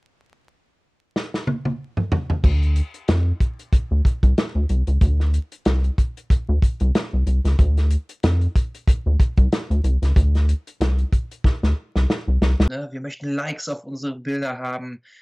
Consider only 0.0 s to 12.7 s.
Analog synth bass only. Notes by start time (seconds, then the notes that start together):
2.44 D2
3.09 F2
3.73 D2
3.91 D2
4.23 C2
4.55 D2
4.70 C2
4.88 C#2
5.01 D2
5.66 C2
6.30 D2
6.49 D2
6.81 C2
7.13 C2
7.27 C2
7.45 C#2
7.59 D2
8.24 F2
8.88 D2
9.06 D2
9.38 C2
9.70 D2
9.84 C2
10.02 C#2
10.16 D2
10.80 C2
11.45 D2
11.63 D2
11.96 C2
12.28 C2
12.41 C2
12.60 C#2